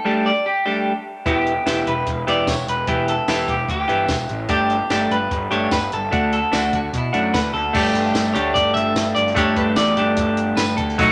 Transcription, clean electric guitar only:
0.00 0.26 A4 medium
0.26 0.46 D5 medium
0.46 1.02 G4 medium
1.27 1.89 G4 medium
1.88 2.29 B4 medium
2.29 2.49 D5 medium
2.49 2.67 C#5 medium
2.69 3.09 B4 medium
3.09 3.49 A4 medium
3.49 3.69 G4 medium
3.70 4.10 G4 medium
4.10 4.26 F#4 medium
4.51 5.11 G4 medium
5.12 5.51 B4 medium
5.52 5.72 C#5 medium
5.72 5.93 B4 medium
5.93 6.32 A4 medium
6.33 6.74 A4 medium
6.75 6.95 F#4 medium
6.98 7.52 E4 medium
7.34 7.53 B4 medium
7.54 8.31 A4 medium
8.34 8.54 C#5 medium
8.54 8.73 D5 loud
8.74 9.14 E5 loud
9.15 9.34 D5 medium
9.38 9.58 C#5 loud
9.57 9.75 B4 medium
9.76 10.60 D5 loud
10.57 10.76 B4 medium
10.77 11.12 A4 medium

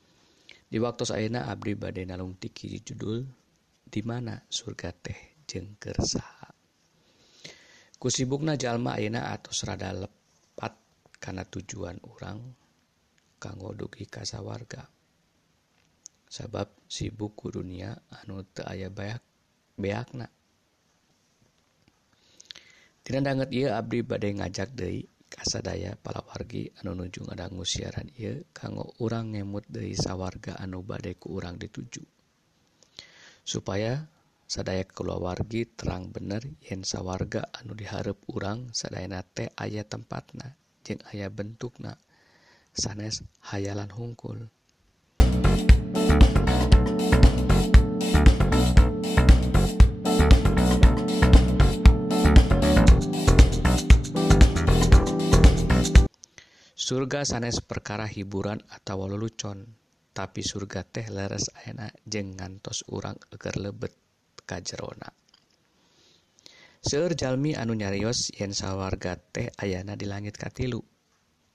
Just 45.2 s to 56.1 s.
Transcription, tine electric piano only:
45.20 45.92 F#3 medium
45.20 45.92 A3 medium
45.20 45.93 B3 medium
45.20 45.93 D4 medium
45.20 45.93 A4 medium
45.94 46.69 F#3 medium
45.94 46.69 A3 medium
45.94 46.69 B3 medium
45.94 46.70 D4 medium
45.94 46.70 A4 medium
46.71 47.72 F#3 medium
46.71 47.72 A3 medium
46.71 47.72 B3 medium
46.71 47.72 D4 medium
46.71 47.72 A4 loud
47.74 48.48 F#3 medium
47.74 48.49 A3 medium
47.74 48.49 B3 medium
47.74 48.49 D4 medium
47.74 48.49 A4 medium
48.51 48.59 F#3 medium
48.51 48.59 A3 medium
48.51 48.59 B3 medium
48.51 48.59 D4 medium
48.51 48.59 A4 medium
48.76 50.02 F#3 medium
48.76 50.02 A3 medium
48.76 50.03 B3 medium
48.76 50.03 D4 medium
48.76 50.03 A4 medium
50.04 50.79 F#3 medium
50.04 50.79 A3 medium
50.04 50.80 B3 medium
50.04 50.80 D4 medium
50.04 50.80 A4 loud
50.82 51.82 F#3 medium
50.82 51.82 A3 medium
50.82 51.82 B3 medium
50.82 51.83 D4 medium
50.82 51.83 A4 loud
51.84 52.08 F#3 medium
51.84 52.08 A3 medium
51.84 52.08 B3 medium
51.84 52.08 D4 medium
51.84 52.09 A4 medium
52.10 52.47 F#3 medium
52.10 52.47 A3 medium
52.10 52.47 B3 medium
52.10 52.47 D4 medium
52.10 52.47 A4 medium
52.50 52.59 F#3 medium
52.50 52.59 A3 medium
52.50 52.59 B3 medium
52.50 52.59 D4 medium
52.50 52.60 C#5 medium
52.62 52.85 F#3 medium
52.62 52.85 A3 medium
52.62 52.85 B3 medium
52.62 52.85 D4 medium
52.62 52.85 C#5 medium
52.86 54.12 E3 medium
52.86 54.13 G3 medium
52.86 54.13 B3 medium
52.86 54.13 D4 medium
52.86 54.13 G4 medium
54.15 54.89 E3 medium
54.15 54.90 G3 medium
54.15 54.90 B3 medium
54.15 54.90 D4 medium
54.15 54.90 G4 loud
54.92 55.92 E3 medium
54.92 55.92 G3 medium
54.92 55.93 B3 medium
54.92 55.93 D4 medium
54.92 55.93 G4 loud
55.94 56.07 E3 medium
55.94 56.07 G3 medium
55.94 56.07 B3 medium
55.94 56.07 D4 medium
55.94 56.07 G4 medium

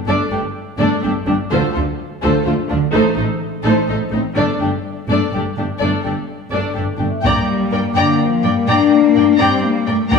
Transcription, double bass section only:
0.07 0.15 G1 soft
0.32 0.40 G1 soft
0.80 0.88 G1 medium
1.04 1.12 G1 soft
1.27 1.35 G1 soft
1.52 1.60 D2 medium
1.76 1.84 D2 soft
2.23 2.31 D2 medium
2.46 2.54 D2 soft
2.71 2.79 D2 soft
2.94 3.02 A1 medium
3.17 3.25 A1 soft
3.64 3.72 A1 medium
3.89 3.97 A1 soft
4.12 4.20 A1 soft
4.36 4.44 G1 medium
4.61 4.69 G1 soft
5.09 5.17 G1 soft
5.33 5.41 G1 soft
5.57 5.65 G1 soft
5.81 5.89 G1 soft
6.06 6.14 G1 soft
6.51 6.59 G1 soft
6.76 6.84 G1 soft
6.98 7.06 G1 soft
7.22 7.30 G2 soft
7.71 7.79 G2 soft
7.94 8.02 G2 soft
8.43 8.51 G2 soft
8.67 8.75 G2 soft
9.14 9.22 G2 soft
9.39 9.47 G2 medium
9.88 9.96 G2 soft
10.11 10.18 G2 soft

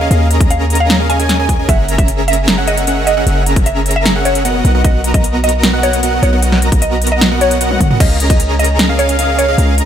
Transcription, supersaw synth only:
0.01 0.08 C#4 loud
0.01 0.08 G#4 loud
0.01 0.08 A#4 medium
0.01 0.08 D#5 medium
0.01 0.08 F5 loud
0.11 0.28 C#4 medium
0.11 0.28 G#4 medium
0.11 0.28 A#4 medium
0.11 0.28 D#5 medium
0.11 0.28 F5 medium
0.30 0.97 C#4 loud
0.30 0.97 G#4 medium
0.30 0.97 A#4 medium
0.30 0.97 D#5 medium
0.30 0.97 A#5 loud
1.00 1.08 C#4 medium
1.00 1.08 G#4 medium
1.00 1.08 A#4 medium
1.00 1.08 D#5 medium
1.00 1.08 F5 loud
1.09 1.18 C#4 medium
1.09 1.18 G#4 medium
1.09 1.18 A#4 medium
1.09 1.18 D#5 medium
1.09 1.18 F5 loud
1.19 1.37 C#4 medium
1.19 1.37 G#4 medium
1.19 1.37 A#4 medium
1.19 1.37 D#5 medium
1.19 1.37 G#5 loud
1.39 1.48 C#4 medium
1.39 1.48 G#4 medium
1.39 1.48 A#4 medium
1.39 1.48 D#5 medium
1.39 1.48 G#5 loud
1.49 1.57 C#4 medium
1.49 1.57 G#4 medium
1.49 1.57 A#4 medium
1.49 1.57 D#5 medium
1.49 1.57 G#5 loud
1.59 1.67 C#4 medium
1.59 1.67 G#4 medium
1.59 1.67 A#4 medium
1.59 1.67 D#5 medium
1.59 1.67 G#5 loud
1.69 1.86 C#4 medium
1.69 1.86 G#4 medium
1.69 1.86 A#4 medium
1.69 1.86 E5 medium
1.69 1.86 F#5 medium
1.89 2.55 C#4 loud
1.89 2.55 G#4 loud
1.89 2.55 A#4 medium
1.89 2.55 E5 loud
1.89 2.55 A#5 loud
2.58 2.85 C#4 medium
2.58 2.85 G#4 medium
2.58 2.85 A#4 medium
2.58 2.85 E5 medium
2.58 2.85 F#5 loud
2.87 3.15 C#4 loud
2.87 3.15 G#4 medium
2.87 3.15 A#4 medium
2.87 3.15 E5 medium
2.87 3.15 F#5 loud
3.17 3.24 C#4 loud
3.17 3.24 G#4 loud
3.17 3.24 A#4 medium
3.17 3.24 E5 medium
3.17 3.24 F#5 loud
3.27 3.44 C#4 medium
3.27 3.43 G#4 medium
3.27 3.43 A#4 medium
3.27 3.43 E5 medium
3.27 3.43 F#5 medium
3.46 4.13 C#4 loud
3.46 4.13 G#4 loud
3.46 4.13 A#4 loud
3.46 4.13 E5 loud
3.46 4.13 A#5 loud
4.15 4.43 C#4 medium
4.15 4.43 G#4 medium
4.15 4.43 A#4 medium
4.15 4.43 E5 medium
4.15 4.43 F#5 loud
4.45 4.72 B3 medium
4.45 4.72 F#4 medium
4.45 4.72 A#4 medium
4.45 4.72 D#5 medium
4.45 4.72 F#5 loud
4.75 4.82 B3 loud
4.75 4.82 F#4 medium
4.75 4.82 A#4 medium
4.75 4.82 D#5 loud
4.75 4.82 F#5 loud
4.84 5.01 B3 medium
4.84 5.01 F#4 medium
4.84 5.01 A#4 medium
4.84 5.01 D#5 medium
4.84 5.01 F#5 medium
5.04 5.71 B3 loud
5.04 5.71 F#4 medium
5.04 5.71 A#4 loud
5.04 5.71 D#5 loud
5.04 5.71 A#5 loud
5.73 6.01 B3 medium
5.73 6.01 F#4 medium
5.73 6.01 A#4 medium
5.73 6.01 D#5 medium
5.73 6.01 F#5 loud
6.03 6.30 B3 medium
6.03 6.30 F#4 medium
6.03 6.30 A#4 medium
6.03 6.30 D#5 medium
6.03 6.30 F#5 loud
6.33 6.40 B3 loud
6.33 6.40 F#4 medium
6.33 6.40 A#4 loud
6.33 6.40 D#5 medium
6.33 6.40 F#5 loud
6.42 6.59 B3 medium
6.42 6.59 F#4 medium
6.42 6.59 A#4 medium
6.42 6.59 D#5 medium
6.42 6.59 F#5 medium
6.62 7.29 B3 loud
6.62 7.29 F#4 loud
6.62 7.29 A#4 medium
6.62 7.29 D#5 medium
6.62 7.29 A#5 loud
7.31 7.58 B3 medium
7.31 7.58 F#4 medium
7.31 7.58 A#4 medium
7.31 7.58 D#5 medium
7.31 7.58 F#5 loud
7.61 7.88 B3 medium
7.61 7.88 F#4 medium
7.61 7.88 A#4 medium
7.61 7.88 D#5 medium
7.61 7.88 F#5 loud
7.90 7.98 B3 loud
7.90 7.98 F#4 medium
7.90 7.98 A#4 medium
7.90 7.98 D#5 medium
7.90 7.98 F#5 loud
8.00 8.17 C#4 medium
8.00 8.17 G#4 medium
8.00 8.17 A#4 medium
8.00 8.17 D#5 medium
8.00 8.17 F5 medium
8.20 8.87 C#4 loud
8.20 8.87 G#4 medium
8.20 8.87 A#4 medium
8.20 8.87 D#5 medium
8.20 8.87 A#5 loud
8.89 9.16 C#4 medium
8.89 9.16 G#4 medium
8.89 9.16 A#4 medium
8.89 9.16 D#5 medium
8.89 9.16 F5 loud
9.19 9.46 C#4 medium
9.19 9.46 G#4 medium
9.19 9.46 A#4 medium
9.19 9.46 D#5 medium
9.19 9.46 F5 loud
9.48 9.56 C#4 loud
9.48 9.56 G#4 loud
9.48 9.56 A#4 medium
9.48 9.56 D#5 medium
9.48 9.56 F5 loud
9.58 9.75 C#4 medium
9.58 9.75 G#4 medium
9.58 9.75 A#4 medium
9.58 9.75 D#5 medium
9.58 9.75 F5 medium
9.78 9.85 C#4 loud
9.78 9.85 G#4 loud
9.78 9.85 A#4 medium
9.78 9.85 D#5 loud
9.78 9.85 A#5 loud

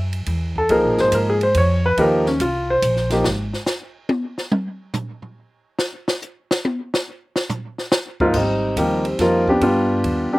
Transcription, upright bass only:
0.00 0.26 F#2 medium
0.27 0.68 E2 medium
0.69 0.84 C#2 medium
0.84 0.98 A#1 medium
0.98 1.12 G#1 medium
1.12 1.54 G#2 medium
1.55 1.96 F2 medium
1.97 2.39 D#2 medium
2.40 2.81 C2 medium
2.82 3.24 A#1 medium
3.24 3.52 G#1 medium
8.34 8.75 G#1 medium
8.76 9.18 D#2 medium
9.19 9.60 F2 medium
9.61 10.03 G2 medium
10.04 10.31 D#2 medium
10.33 muted upright bass stroke soft

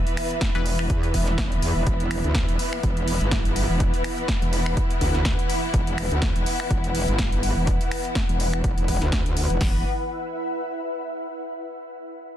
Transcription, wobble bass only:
0.55 0.88 E1 loud
0.90 1.12 E2 loud
1.14 1.61 E1 loud
1.62 1.74 E2 loud
1.76 1.85 E1 loud
1.87 2.22 E1 loud
2.24 2.46 D2 loud
2.49 2.58 E1 loud
2.83 3.19 E1 loud
3.21 3.67 G1 medium
3.69 3.92 E1 loud
4.42 4.75 E1 medium
5.01 5.37 D2 loud
5.74 6.09 E1 loud
6.11 6.34 D2 loud
6.36 6.45 E1 loud
6.71 7.06 E1 loud
7.08 7.54 G1 loud
7.57 7.79 E1 loud
8.29 8.62 E1 loud
8.64 8.75 E1 loud
8.78 9.00 E1 loud
9.02 9.48 D2 loud
9.50 9.59 E1 loud
9.61 9.83 E1 loud

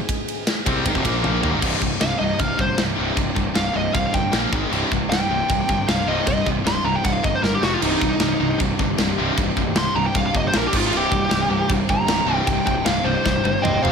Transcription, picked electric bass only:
0.67 0.85 C2 loud
0.86 0.94 G#1 medium
0.95 1.04 F1 medium
1.05 1.23 A#1 loud
1.25 1.42 A#1 medium
1.43 1.52 D#2 medium
1.53 1.62 G#1 medium
1.63 1.74 C1 loud
1.82 1.94 C1 medium
2.01 2.13 C1 medium
2.21 2.33 C1 medium
2.40 2.52 C1 medium
2.58 2.71 G1 medium
2.78 2.90 C1 medium
2.98 3.10 C1 medium
3.16 3.29 C1 medium
3.36 3.48 C1 medium
3.57 3.68 C1 medium
3.75 3.87 C1 medium
3.95 4.07 C1 medium
4.14 4.26 G1 medium
4.33 4.45 A#1 medium
4.52 4.64 G#1 medium
4.71 4.83 C1 loud
4.92 5.04 C1 medium
5.09 5.21 C1 medium
5.29 5.42 C1 medium
5.50 5.62 C1 loud
5.69 5.81 G1 medium
5.88 6.00 C1 medium
6.06 6.18 C1 medium
6.27 6.39 C1 loud
6.47 6.59 C1 medium
6.64 6.77 C1 medium
6.84 6.96 C1 medium
7.05 7.17 C1 medium
7.24 7.36 G1 medium
7.43 7.55 G1 medium
7.62 7.74 F1 medium
7.83 7.94 C1 loud
8.02 8.13 C1 medium
8.21 8.33 C1 loud
8.40 8.52 C1 medium
8.60 8.72 C1 medium
8.80 8.91 G1 medium
8.99 9.10 C1 medium
9.18 9.30 C1 medium
9.38 9.50 C1 loud
9.57 9.69 C1 medium
9.75 9.87 C1 medium
9.95 10.07 C1 medium
10.15 10.27 C1 loud
10.35 10.46 G1 loud
10.55 10.66 A#1 loud
10.73 10.92 G#1 medium
10.92 11.04 C1 loud
11.11 11.23 C1 loud
11.31 11.43 C1 medium
11.48 11.61 C1 medium
11.70 11.82 C1 medium
11.89 12.01 G1 medium
12.07 12.20 C1 loud
12.26 12.39 C1 medium
12.48 12.60 C1 loud
12.67 12.79 C1 loud
12.86 12.98 C1 medium
13.04 13.16 C1 medium
13.26 13.38 C1 loud
13.45 13.57 G1 medium
13.65 13.76 C1 medium
13.83 13.92 F1 medium

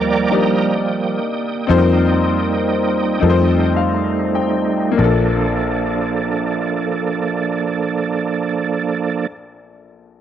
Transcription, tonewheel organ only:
0.00 0.77 F3 medium
0.00 0.78 G3 medium
0.00 1.67 A#3 medium
0.00 0.29 A#4 medium
0.00 0.29 D5 medium
0.00 0.33 G5 medium
0.00 0.74 A#5 medium
0.00 0.35 D6 loud
0.32 3.75 G5 medium
0.32 3.73 D#6 loud
0.78 1.19 F3 medium
0.78 1.20 G3 soft
1.72 3.19 G3 medium
1.72 3.19 A#3 medium
1.72 3.20 D#4 medium
3.21 4.94 G3 medium
3.21 4.94 A3 medium
3.21 4.95 D#4 medium
4.98 9.27 F3 medium
4.98 9.27 A#3 medium
4.98 9.26 D4 medium
4.98 9.27 A4 medium
4.98 9.27 D5 medium

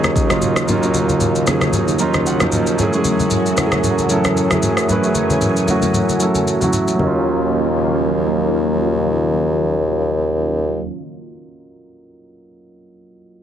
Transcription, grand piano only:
0.00 0.29 F#3 medium
0.00 0.30 A#3 medium
0.00 0.30 C#4 medium
0.00 0.31 D#4 medium
0.00 0.32 F4 medium
0.00 2.81 F#4 medium
0.00 0.22 G#4 medium
0.29 0.60 F#3 medium
0.29 0.61 A#3 medium
0.29 0.61 C#4 medium
0.29 0.62 D#4 medium
0.29 0.62 F4 loud
0.67 0.79 F#3 medium
0.67 0.79 A#3 medium
0.67 0.80 C#4 medium
0.67 0.80 D#4 medium
0.67 0.81 F4 medium
0.81 1.35 F#3 medium
0.81 1.35 A#3 medium
0.81 1.35 C#4 medium
0.81 1.36 D#4 medium
0.81 1.36 F4 medium
1.46 1.53 F3 medium
1.46 1.90 A#3 medium
1.46 1.90 C#4 medium
1.46 1.91 D#4 medium
1.46 1.91 G#4 medium
1.52 1.93 F#3 medium
1.99 2.31 F#3 medium
1.99 2.32 A#3 medium
1.99 2.32 C#4 medium
1.99 2.32 D#4 medium
1.99 2.33 F4 medium
1.99 2.24 A#5 medium
2.27 2.75 F#5 medium
2.40 2.73 F3 loud
2.40 2.71 F#3 medium
2.40 2.71 A#3 medium
2.40 2.72 C#4 medium
2.40 2.72 D#4 medium
2.78 2.90 F#3 medium
2.78 2.90 A3 medium
2.78 2.91 C#4 medium
2.78 2.91 E4 medium
2.78 2.91 G#4 medium
2.92 3.45 F#3 medium
2.92 2.99 G#3 medium
2.92 3.46 C#4 medium
2.92 3.47 E4 medium
2.92 3.47 G#4 medium
2.99 3.49 A3 medium
3.56 4.00 F#3 medium
3.56 4.01 A3 medium
3.56 4.01 C#4 medium
3.56 4.01 E4 medium
3.56 3.66 F#4 medium
3.66 4.05 G#4 loud
4.09 4.42 F#3 medium
4.09 4.42 A3 medium
4.09 4.43 C#4 medium
4.09 4.43 E4 medium
4.09 4.43 A4 medium
4.50 4.81 F#3 medium
4.50 4.82 A3 medium
4.50 4.82 C#4 medium
4.50 4.83 E4 medium
4.50 4.83 G#4 loud
4.88 5.00 F#3 medium
4.88 5.01 A3 medium
4.88 5.01 C#4 medium
4.88 5.01 E4 medium
4.88 5.02 B4 medium
5.03 5.56 F#3 medium
5.03 5.56 A3 medium
5.03 5.57 C#4 medium
5.03 5.57 E4 medium
5.03 5.57 G#4 medium
5.67 6.11 F#3 medium
5.67 6.11 A3 medium
5.67 6.12 C#4 medium
5.67 6.12 E4 medium
5.67 6.12 F#4 medium
6.20 6.52 F#3 medium
6.20 6.53 A3 medium
6.20 6.53 C#4 medium
6.20 6.53 E4 medium
6.20 6.54 A4 medium
6.60 6.92 F#3 medium
6.60 6.92 A3 medium
6.60 6.93 C#4 medium
6.60 6.93 E4 medium
6.60 6.94 F#4 medium
6.93 10.79 F#3 medium
6.93 10.82 A#3 medium
7.00 10.85 C#4 medium
7.00 10.89 D#4 medium
7.07 10.92 F4 medium

